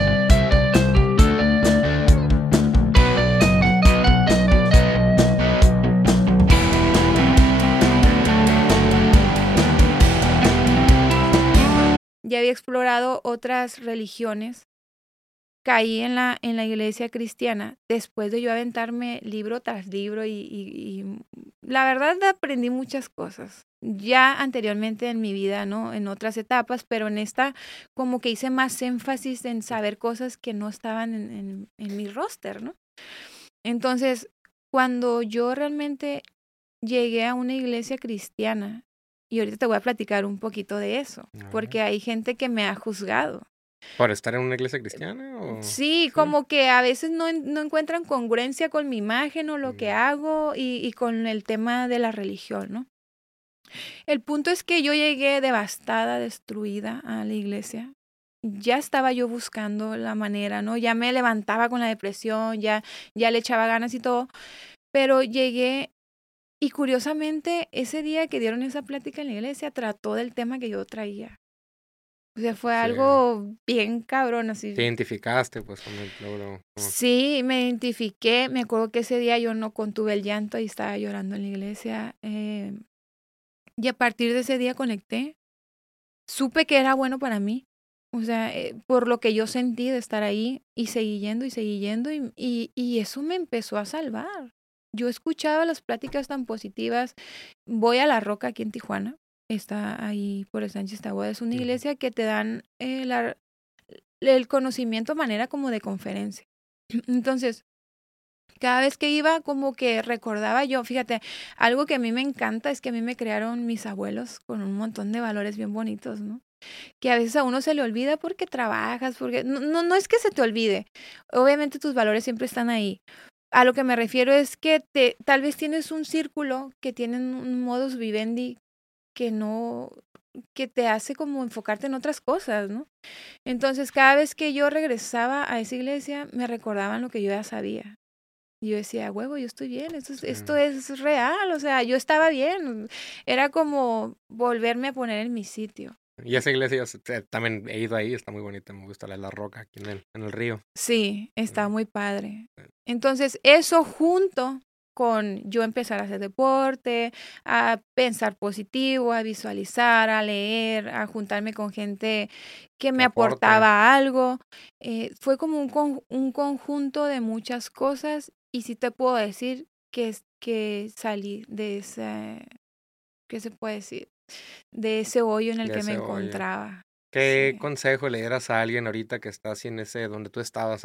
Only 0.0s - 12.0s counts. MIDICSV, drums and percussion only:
0, 0, Header, 1, 2, 480
1, 0, Start_track
1, 0, Key_signature, 1, "minor"
1, 0, Tempo, 443459
1, 1289, Time_signature, 4, 2, 24, 8
1, 6084, Tempo, 438596
1, 13033, End_track
2, 0, Start_track
2, 0, Title_t, "Drums"
2, 321, Note_on_c, 9, 36, 110
2, 321, Note_on_c, 9, 42, 78
2, 429, Note_off_c, 9, 36, 0
2, 430, Note_off_c, 9, 42, 0
2, 563, Note_on_c, 9, 36, 80
2, 671, Note_off_c, 9, 36, 0
2, 805, Note_on_c, 9, 42, 69
2, 813, Note_on_c, 9, 38, 115
2, 913, Note_off_c, 9, 42, 0
2, 921, Note_off_c, 9, 38, 0
2, 1045, Note_on_c, 9, 36, 77
2, 1153, Note_off_c, 9, 36, 0
2, 1288, Note_on_c, 9, 36, 116
2, 1290, Note_on_c, 9, 42, 66
2, 1396, Note_off_c, 9, 36, 0
2, 1398, Note_off_c, 9, 42, 0
2, 1780, Note_on_c, 9, 42, 63
2, 1789, Note_on_c, 9, 38, 100
2, 1888, Note_off_c, 9, 42, 0
2, 1897, Note_off_c, 9, 38, 0
2, 2254, Note_on_c, 9, 36, 114
2, 2255, Note_on_c, 9, 42, 72
2, 2362, Note_off_c, 9, 36, 0
2, 2363, Note_off_c, 9, 42, 0
2, 2493, Note_on_c, 9, 36, 74
2, 2601, Note_off_c, 9, 36, 0
2, 2738, Note_on_c, 9, 42, 66
2, 2746, Note_on_c, 9, 38, 110
2, 2846, Note_off_c, 9, 42, 0
2, 2855, Note_off_c, 9, 38, 0
2, 2972, Note_on_c, 9, 36, 77
2, 3081, Note_off_c, 9, 36, 0
2, 3209, Note_on_c, 9, 36, 116
2, 3210, Note_on_c, 9, 49, 92
2, 3318, Note_off_c, 9, 36, 0
2, 3319, Note_off_c, 9, 49, 0
2, 3690, Note_on_c, 9, 42, 72
2, 3698, Note_on_c, 9, 38, 110
2, 3798, Note_off_c, 9, 42, 0
2, 3806, Note_off_c, 9, 38, 0
2, 3945, Note_on_c, 9, 38, 31
2, 4053, Note_off_c, 9, 38, 0
2, 4171, Note_on_c, 9, 36, 115
2, 4174, Note_on_c, 9, 42, 80
2, 4279, Note_off_c, 9, 36, 0
2, 4283, Note_off_c, 9, 42, 0
2, 4408, Note_on_c, 9, 36, 85
2, 4516, Note_off_c, 9, 36, 0
2, 4651, Note_on_c, 9, 42, 76
2, 4660, Note_on_c, 9, 38, 103
2, 4759, Note_off_c, 9, 42, 0
2, 4768, Note_off_c, 9, 38, 0
2, 4888, Note_on_c, 9, 36, 78
2, 4996, Note_off_c, 9, 36, 0
2, 5029, Note_on_c, 9, 38, 32
2, 5128, Note_on_c, 9, 36, 116
2, 5137, Note_off_c, 9, 38, 0
2, 5137, Note_on_c, 9, 42, 76
2, 5236, Note_off_c, 9, 36, 0
2, 5245, Note_off_c, 9, 42, 0
2, 5607, Note_on_c, 9, 42, 68
2, 5616, Note_on_c, 9, 38, 111
2, 5716, Note_off_c, 9, 42, 0
2, 5724, Note_off_c, 9, 38, 0
2, 6084, Note_on_c, 9, 36, 114
2, 6094, Note_on_c, 9, 42, 77
2, 6193, Note_off_c, 9, 36, 0
2, 6204, Note_off_c, 9, 42, 0
2, 6576, Note_on_c, 9, 42, 67
2, 6585, Note_on_c, 9, 38, 119
2, 6686, Note_off_c, 9, 42, 0
2, 6695, Note_off_c, 9, 38, 0
2, 6811, Note_on_c, 9, 48, 64
2, 6921, Note_off_c, 9, 48, 0
2, 6933, Note_on_c, 9, 43, 91
2, 7042, Note_off_c, 9, 43, 0
2, 7046, Note_on_c, 9, 36, 113
2, 7049, Note_on_c, 9, 49, 126
2, 7156, Note_off_c, 9, 36, 0
2, 7159, Note_off_c, 9, 49, 0
2, 7294, Note_on_c, 9, 51, 80
2, 7403, Note_off_c, 9, 51, 0
2, 7530, Note_on_c, 9, 51, 105
2, 7538, Note_on_c, 9, 38, 114
2, 7639, Note_off_c, 9, 51, 0
2, 7648, Note_off_c, 9, 38, 0
2, 7766, Note_on_c, 9, 51, 72
2, 7876, Note_off_c, 9, 51, 0
2, 7998, Note_on_c, 9, 51, 113
2, 8004, Note_on_c, 9, 36, 123
2, 8107, Note_off_c, 9, 51, 0
2, 8113, Note_off_c, 9, 36, 0
2, 8245, Note_on_c, 9, 51, 85
2, 8354, Note_off_c, 9, 51, 0
2, 8480, Note_on_c, 9, 51, 106
2, 8488, Note_on_c, 9, 38, 118
2, 8589, Note_off_c, 9, 51, 0
2, 8598, Note_off_c, 9, 38, 0
2, 8719, Note_on_c, 9, 51, 77
2, 8723, Note_on_c, 9, 36, 103
2, 8828, Note_off_c, 9, 51, 0
2, 8833, Note_off_c, 9, 36, 0
2, 8963, Note_on_c, 9, 51, 107
2, 9072, Note_off_c, 9, 51, 0
2, 9199, Note_on_c, 9, 51, 81
2, 9308, Note_off_c, 9, 51, 0
2, 9447, Note_on_c, 9, 51, 104
2, 9456, Note_on_c, 9, 38, 106
2, 9557, Note_off_c, 9, 51, 0
2, 9566, Note_off_c, 9, 38, 0
2, 9685, Note_on_c, 9, 51, 67
2, 9795, Note_off_c, 9, 51, 0
2, 9929, Note_on_c, 9, 36, 125
2, 9929, Note_on_c, 9, 51, 101
2, 10038, Note_off_c, 9, 36, 0
2, 10038, Note_off_c, 9, 51, 0
2, 10174, Note_on_c, 9, 51, 77
2, 10284, Note_off_c, 9, 51, 0
2, 10405, Note_on_c, 9, 51, 103
2, 10414, Note_on_c, 9, 38, 116
2, 10514, Note_off_c, 9, 51, 0
2, 10523, Note_off_c, 9, 38, 0
2, 10648, Note_on_c, 9, 36, 93
2, 10649, Note_on_c, 9, 51, 77
2, 10757, Note_off_c, 9, 36, 0
2, 10758, Note_off_c, 9, 51, 0
2, 10878, Note_on_c, 9, 57, 101
2, 10885, Note_on_c, 9, 36, 112
2, 10987, Note_off_c, 9, 57, 0
2, 10995, Note_off_c, 9, 36, 0
2, 11118, Note_on_c, 9, 51, 82
2, 11228, Note_off_c, 9, 51, 0
2, 11361, Note_on_c, 9, 51, 103
2, 11369, Note_on_c, 9, 38, 109
2, 11470, Note_off_c, 9, 51, 0
2, 11479, Note_off_c, 9, 38, 0
2, 11609, Note_on_c, 9, 51, 77
2, 11718, Note_off_c, 9, 51, 0
2, 11845, Note_on_c, 9, 36, 124
2, 11845, Note_on_c, 9, 51, 114
2, 11954, Note_off_c, 9, 51, 0
2, 11955, Note_off_c, 9, 36, 0
2, 12091, Note_on_c, 9, 51, 89
2, 12201, Note_off_c, 9, 51, 0
2, 12221, Note_on_c, 9, 38, 32
2, 12331, Note_off_c, 9, 38, 0
2, 12332, Note_on_c, 9, 51, 107
2, 12341, Note_on_c, 9, 38, 110
2, 12442, Note_off_c, 9, 51, 0
2, 12450, Note_off_c, 9, 38, 0
2, 12566, Note_on_c, 9, 36, 109
2, 12567, Note_on_c, 9, 57, 104
2, 12676, Note_off_c, 9, 36, 0
2, 12676, Note_off_c, 9, 57, 0
2, 13033, End_track
0, 0, End_of_file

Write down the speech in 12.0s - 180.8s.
ya había explorado otras religiones caí en la, en la iglesia cristiana después de yo aventarme libro tras libro y, y, la verdad aprendí muchas cosas. Ya anteriormente en mi vida, ¿no? En otras etapas, pero en esta como que hice más énfasis en saber cosas que no estaban en, en, en mi roster, ¿no? Entonces, cuando yo realmente llegué a una iglesia cristiana, y ahorita te voy a platicar un poquito de eso, porque hay gente que me ha juzgado ¿Por estar en una iglesia cristiana? O... Sí, como que a veces no, no, encuentran congruencia con mi imagen o lo que mm. hago y, y, con el tema de la religión, ¿no? El punto es que yo llegué devastada, destruida a la iglesia. Ya estaba yo buscando la manera, ¿no? Ya me levantaba con la depresión, ya, ya le echaba ganas y todo. Pero llegué y curiosamente ese día que dieron esa plática en la iglesia trató del tema que yo traía. O sea, fue algo bien cabrón, así. Te identificaste, pues, con el logro. Sí, me identifiqué. Me acuerdo que ese día yo no contuve el llanto y estaba llorando en la iglesia. Eh, y a partir de ese día conecté. Supe que era bueno para mí. O sea, eh, por lo que yo sentí de estar ahí y seguí yendo y seguí yendo y, y, y eso me empezó a salvar. Yo escuchaba las pláticas tan positivas. Voy a La Roca aquí en Tijuana está ahí por el Sánchez Taboada. Es una iglesia que te dan eh, la, el conocimiento a manera como de conferencia. Entonces, cada vez que iba, como que recordaba yo, fíjate, algo que a mí me encanta es que a mí me crearon mis abuelos con un montón de valores bien bonitos, ¿no? Que a veces a uno se le olvida porque trabajas, porque no, no, no es que se te olvide, obviamente tus valores siempre están ahí. A lo que me refiero es que te, tal vez tienes un círculo que tienen un modus vivendi que no, que te hace como enfocarte en otras cosas, ¿no? Entonces, cada vez que yo regresaba a esa iglesia, me recordaban lo que yo ya sabía. Y yo decía, huevo, yo estoy bien, esto es, esto es real, o sea, yo estaba bien. Era como volverme a poner en mi sitio. Y esa iglesia también he ido ahí, está muy bonita, me gusta la, la roca aquí en el, en el río. Sí, está muy padre. Entonces, eso junto con yo empezar a hacer deporte, a pensar positivo, a visualizar, a leer, a juntarme con gente que me aportaba algo. Eh, fue como un, un conjunto de muchas cosas y sí te puedo decir que, que salí de ese, ¿qué se puede decir? De ese hoyo en el que me encontraba. ¿Qué consejo le dieras a alguien ahorita que está así en ese, donde tú estabas